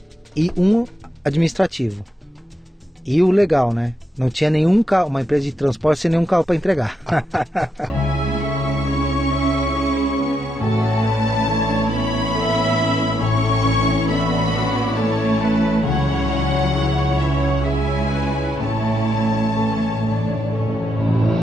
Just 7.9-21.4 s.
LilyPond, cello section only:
\new Staff \with { instrumentName = "Cello section" } { \time 3/4 \key a \major \tempo 4 = 67 gis8 cis'2~ cis'8 | a4. b4. | cis'4 b4 a4 | fis4. e16 fis16 gis4 |
a2~ a8 r8 | }